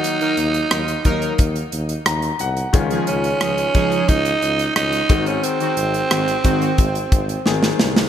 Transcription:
<<
  \new Staff \with { instrumentName = "Analog polysynth" } { \time 4/4 \key des \major \tempo 4 = 89 r16 <ges ees' bes'>16 r8 <ges ees' bes'>16 r16 <ges ees' bes'>8 r2 | r16 <f ees' aes'>16 r8 <f ees' aes'>16 r16 <f ees' aes'>8 r2 | r16 <ees c' ges'>16 r8 <ees c' ges'>16 r16 <ees c' ges'>8 r2 | }
  \new Staff \with { instrumentName = "Tenor saxophone" } { \time 4/4 \key des \major ees'2~ ees'8 r4. | r8 des'4. ees'4 ees'8. des'16 | c'2. r4 | }
  \new Staff \with { instrumentName = "Grand piano" } { \time 4/4 \key des \major r2. bes''8 ges''8 | r1 | r1 | }
  \new Staff \with { instrumentName = "Grand piano" } { \time 4/4 \key des \major <ees ges bes ges'>2.~ <ees ges bes ges'>8 r8 | <ees aes des' f'>2.~ <ees aes des' f'>8 <ees aes c' ges'>8~ | <ees aes c' ges'>2. <ees aes c' aes'>4 | }
  \new Staff \with { instrumentName = "Tuba" } { \clef bass \time 4/4 \key des \major r8 ees,8 ees,8 ees,8 ees,8 ees,8 ees,8 c,8 | des,8 des,8 des,8 des,8 des,8 des,8 des,8 aes,,8 | r8 aes,,8 aes,,8 aes,,8 aes,,8 aes,,8 aes,,8 c,8 | }
  \new DrumStaff \with { instrumentName = "Drums" } \drummode { \time 4/4 hh16 hh16 hh16 hh16 <hh ss>16 hh16 <hh bd>16 hh16 <hh bd>16 hh16 hh16 hh16 <hh ss>16 hh16 hh16 hh16 | <hh bd>16 hh16 hh16 hh16 <hh ss>16 hh16 <hh bd>16 hh16 <hh bd>16 hh16 hh16 hh16 <hh ss>16 hh16 <hh bd>16 hh16 | hh16 hh16 hh16 hh16 <hh ss>16 hh16 <hh bd>16 hh16 <hh bd>16 hh16 <hh bd>16 hh16 sn16 sn16 sn16 sn16 | }
>>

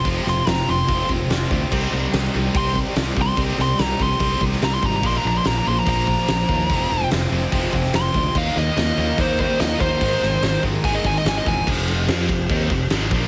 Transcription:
<<
  \new Staff \with { instrumentName = "Lead electric guitar" } { \time 4/4 \key f \dorian \tempo 4 = 145 r8 c'''8 bes''8 c'''4 r4. | r2 c'''8 r4 c'''8 | r8 c'''8 bes''8 c'''4 r8 bes''16 c'''16 bes''16 bes''16 | c'''16 bes''16 bes''16 c'''16 bes''16 bes''16 c'''16 bes''16 bes''2~ |
bes''4 r2 c'''4 | f''8 ees''4. c''8 c''8 ees''8 c''8~ | c''4. r8 aes''16 ees''16 aes''16 ees''16 aes''16 ees''16 aes''8 | r1 | }
  \new Staff \with { instrumentName = "Analog synth pad" } { \time 4/4 \key f \dorian << { <f' g''>1 | <c' d''>1~ | <c' d''>1 | <bes c''>1 |
g''1 | <ees' f''>1 | aes1 | <f g'>2.~ <f g'>8 <bes c''>8 | } \\ { c''1 | g'1~ | g'1 | f'1~ |
f'1 | bes'1~ | bes'1 | c'2.~ c'8 f'8 | } >> }
  \new Staff \with { instrumentName = "Distorted electric guitar" } { \clef bass \time 4/4 \key f \dorian <f, c f aes c' f'>8 <f, c f aes c' f'>8 <f, c f aes c' f'>8 <f, c f aes c' f'>8 <f, c f aes c' f'>8 <f, c f aes c' f'>8 <f, c f aes c' f'>8 <f, c f aes c' f'>8 | <c g c' ees'>8 <c g c' ees'>8 <c g c' ees'>8 <c g c' ees'>8 <c g c' ees'>8 <c g c' ees'>8 <c g c' ees'>8 <c g c' ees'>8 | <c g c' ees'>8 <c g c' ees'>8 <c g c' ees'>8 <c g c' ees'>8 <c g c' ees'>8 <c g c' ees'>8 <c g c' ees'>8 <c g c' ees'>8 | <bes, f bes d'>8 <bes, f bes d'>8 <bes, f bes d'>8 <bes, f bes d'>8 <bes, f bes d'>8 <bes, f bes d'>8 <bes, f bes d'>8 <bes, f bes d'>8 |
<f, c f aes c'>8 <f, c f aes c'>8 <f, c f aes c'>8 <f, c f aes c'>8 <f, c f aes c'>8 <f, c f aes c'>8 <f, c f aes c'>8 <f, c f aes c'>8 | <ees g bes ees'>8 <ees g bes ees'>8 <ees g bes ees'>8 <ees g bes ees'>8 <ees g bes ees'>8 <ees g bes ees'>8 <ees g bes ees'>8 <ees g bes ees'>8 | <aes, ees aes c' ees'>8 <aes, ees aes c' ees'>8 <aes, ees aes c' ees'>8 <aes, ees aes c' ees'>8 <aes, ees aes c' ees'>8 <aes, ees aes c' ees'>8 <aes, ees aes c' ees'>8 <aes, ees aes c' ees'>8 | r1 | }
  \new Staff \with { instrumentName = "Distorted electric guitar" } { \clef bass \time 4/4 \key f \dorian <f, c f>8 <f, c>8 <f, c>8 <f, c>8 <f, c f>8 <f, c>8 <f, c>8 <f, c>8 | <c g c'>8 <c g>8 <c g>8 <c g>8 <c g c'>8 <c g>8 <c g>8 <c g>8 | <c g c'>8 <c g>8 <c g>8 <c g>8 <c g c'>8 <c g>8 <c g>8 <c g>8 | <bes, f bes>8 <bes, f>8 <bes, f>8 <bes, f>8 <bes, f bes>8 <bes, f>8 <bes, f>8 <bes, f>8 |
<f, c f>8 <f, c>8 <f, c>8 <f, c>8 <f, c f>8 <f, c>8 <f, c>8 <f, c>8 | <ees bes ees'>8 <ees bes>8 <ees bes>8 <ees bes>8 <ees bes ees'>8 <ees bes>8 <ees bes>8 <ees bes>8 | <aes, ees aes>8 <aes, ees>8 <aes, ees>8 <aes, ees>8 <aes, ees aes>8 <aes, ees>8 <aes, ees>8 <aes, ees>8 | <f, c f>4 <f c' f'>8 <f, c>8 <ees bes ees'>8 <f, c>8 <aes, ees aes>8 <bes, f bes>8 | }
  \new Staff \with { instrumentName = "Fingered electric bass" } { \clef bass \time 4/4 \key f \dorian f,,8 f,,8 f,,8 f,,8 f,,8 f,,8 f,,8 d,8 | c,8 c,8 c,8 c,8 c,4 c,8 c,8 | c,8 c,8 c,8 c,8 c,8 c,8 c,8 aes,,8 | bes,,8 bes,,8 bes,,8 bes,,8 bes,,4 bes,,8 ees,8 |
f,,8 f,,8 f,,8 f,,8 f,,8 f,,8 f,,8 d,8 | ees,8 ees,8 ees,8 ees,8 ees,4 ees,8 ees,8 | aes,,8 aes,,8 aes,,8 aes,,8 aes,,8 aes,,8 aes,,8 e,,8 | f,,4 f,8 f,,8 ees,8 f,,8 aes,,8 bes,,8 | }
  \new DrumStaff \with { instrumentName = "Drums" } \drummode { \time 4/4 <hho bd>8 sn8 <hho sn>4 <hho bd>8 bd8 <hho sn>8 bd8 | <cymc bd>4 <hho sn>4 <hho bd>8 bd8 <hho sn>8 bd8 | <hho bd>8 sn8 <hho sn>8 bd8 <hho bd>8 bd16 sn16 <hho sn>8 bd8 | <cymc bd>4 <hho sn>4 <hho bd>8 bd16 sn16 <hho sn>8 bd8 |
<hho bd>4 <hho sn>4 <hho bd>8 bd16 sn16 <hho sn>8 bd8 | <cymc bd>8 sn8 <hho sn>4 <hho bd>8 bd8 <hho sn>8 bd8 | <hho bd>8 sn8 <hho sn>8 bd8 <hho bd>8 bd16 sn16 <hho sn>8 bd8 | <cymc bd>8 <cymc sn>8 <cymc sn>8 <cymc bd>8 <cymc bd>8 <cymc bd>8 <cymc sn>8 <cymc bd>8 | }
>>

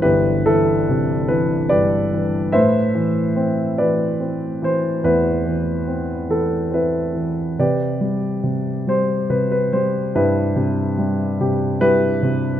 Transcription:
<<
  \new Staff \with { instrumentName = "Grand piano" } { \time 6/8 \key c \major \tempo 4. = 48 << { b'8 a'4 b'8 d''4 | e''4. d''4 c''8 | b'4. a'8 b'4 | d''4. c''8 b'16 b'16 c''8 |
b'4 r8 g'8 b'4 | } \\ { <e' g'>8 e'4. <g' b'>4 | <b' c''>4. b'4. | e'4. r8 e'4 | <g' b'>4. r4. |
<e' g'>4. r8 <e' g'>4 | } >> }
  \new Staff \with { instrumentName = "Grand piano" } { \clef bass \time 6/8 \key c \major <g,, g, e>8 e8 c8 e8 g,8 e8 | a,8 e8 c'8 e8 c'8 e8 | e,8 e8 c'8 e8 c'8 e8 | c8 g8 c8 g8 c8 g8 |
g,8 c8 g8 c8 g8 c8 | }
>>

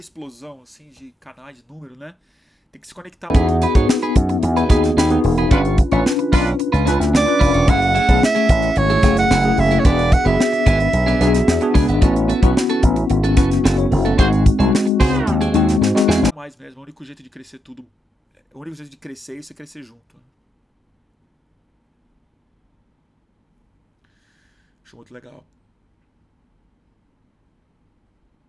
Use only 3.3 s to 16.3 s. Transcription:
<<
  \new Staff \with { instrumentName = "Soprano saxophone" } { \time 4/4 \key e \major \tempo 4 = 111 r1 | r2. d''4 | fis''4 e''4 cis''8. fis''8. e''16. cis''32 | d''8 fis''16 e''2~ e''8. r8 |
r1 | r1 | }
  \new Staff \with { instrumentName = "Horn section" } { \time 4/4 \key e \major r1 | <d' f' b'>16 r4 r16 <d' f' b'>8 r2 | r1 | r1 |
r1 | <fis' gis' bis'>16 r4 r16 <fis' gis' bis'>8. r4. r16 | }
  \new Staff \with { instrumentName = "Clean electric guitar" } { \time 4/4 \key e \major <dis' gis' b'>8 <dis' gis' b'>16 <dis' gis' cis''>16 r16 <dis' gis' b'>8 r8 <dis' gis' b'>16 <dis' gis' b'>8 <dis' gis' b'>8 r16 <dis' gis' b'>16 | <cis' f' cis''>8 r16 <cis' f' cis''>16 r8 <cis' f' b'>8 r16 <cis' f' b'>16 <cis' f' b'>16 r8. <cis' f' b'>16 <cis' f' cis''>16 | <a e' gis'>8 <a e' gis'>16 <a e' a'>16 r16 <a e' gis'>8 r8 <a e' gis'>16 <a e' gis'>8 <a e' gis'>8 r16 <a e' gis'>16 | <b d' b'>8 r16 <b d' b'>16 r8 <b d' gis'>8 r16 <b d' gis'>16 <b d' gis'>16 r8. <b d' gis'>16 <b d' b'>16 |
<cis' fis' a'>8 <cis' fis' a'>16 <cis' fis' b'>16 r16 <cis' fis' a'>8 r8 <cis' fis' a'>16 <cis' fis' a'>8 <cis' fis' a'>8 r16 <cis' fis' a'>16 | <bis fis' gis'>8 r16 <bis fis' gis'>16 r8 <bis fis' gis'>8 r16 <bis fis' gis'>16 <bis fis' gis'>16 r8. <bis fis' gis'>16 <bis fis' gis'>16 | }
  \new Staff \with { instrumentName = "Tine electric piano" } { \time 4/4 \key e \major << { <cis' a'>16 r2. r8. | r1 | r1 | r1 |
r2. r16 <e' cis''>16 <cis' a'>16 <a fis'>16~ | <a fis'>16 r2. r8. | } \\ { <b dis' fis' gis'>8 r16 <b dis' fis' gis'>4 r8. <b dis' fis' gis'>8 r16 <b dis' fis' gis'>8 r16 | <cis' d' f' b'>8 r16 <cis' d' f' b'>4 r8. <cis' d' f' b'>8 r16 <cis' d' f' b'>8 r16 | <a cis' e' gis'>8 r16 <a cis' e' gis'>4 r8. <a cis' e' gis'>8 r16 <a cis' e' gis'>8 r16 | <b d' fis' gis'>8 r16 <b d' fis' gis'>4 r8. <b d' fis' gis'>8 r16 <b d' fis' gis'>8 r16 |
<b cis' e' fis'>8 r16 <b cis' e' fis'>4 r8. <b cis' e' fis'>8 r4 | <gis bis dis' fis'>8 r16 <gis bis dis' fis'>4 r8. <gis bis dis' fis'>8 r16 <gis bis dis' fis'>8 r16 | } >> }
  \new Staff \with { instrumentName = "Slap bass" } { \clef bass \time 4/4 \key e \major e,8. gis,16 r8 fis,8 e,8 dis,8 dis,8 e,,8 | g,,8. a,,16 r8 b,,8 r16 cis,16 cis,16 d,16 d,16 r16 f,,16 e,,16 | fis,,8. b,,16 r8 a,,8 gis,,8 fis,,8 fis,,8 fis,,8 | e,,8. fis,,16 r8 gis,,8 b,,8 b,,8 e,16 r16 cis,16 gis,,16 |
a,,8. b,,16 r8 a,,8 gis,,8 fis,,8 fis,,8 fis,,8 | gis,,8. bis,,16 r8 cis,8 dis,8 dis,8 gis,16 r16 e,16 a,,16 | }
  \new DrumStaff \with { instrumentName = "Drums" } \drummode { \time 4/4 <hh bd>16 hh16 hh16 <hh bd>16 sn16 hh16 <hh bd>16 hh16 hh16 hh16 <hh bd sn>16 <hh sn>16 sn16 hh16 hho16 hh16 | <hh bd>16 hh16 <hh bd>16 hh16 sn16 hh16 <hho bd>16 hh16 hh16 hh16 <hh sn>16 <hh sn>16 sn16 hh16 <hho bd>16 hh16 | <hh bd>16 hh16 hh16 <hh bd>16 sn16 hh16 <hh bd>16 hh16 hh16 hh16 <hh bd sn>16 <hh sn>16 sn16 hh16 hho16 hh16 | <hh bd>16 hh16 <hh bd>16 hh16 sn16 hh16 <hh bd>16 hh16 hh16 hh16 <hh sn>16 <hh sn>16 sn16 hh16 <hho bd>16 hh16 |
<hh bd>16 hh16 hh16 <hh bd>16 sn16 hh16 <hh bd>16 hh16 hh16 hh16 <hh bd sn>16 <hh sn>16 sn16 hh16 hho16 hh16 | <hh bd>16 hh16 <hh bd>16 hh16 sn16 hh16 <hho bd>16 hh16 hh16 hh16 hh16 <hh sn>16 sn16 sn16 sn16 sn16 | }
>>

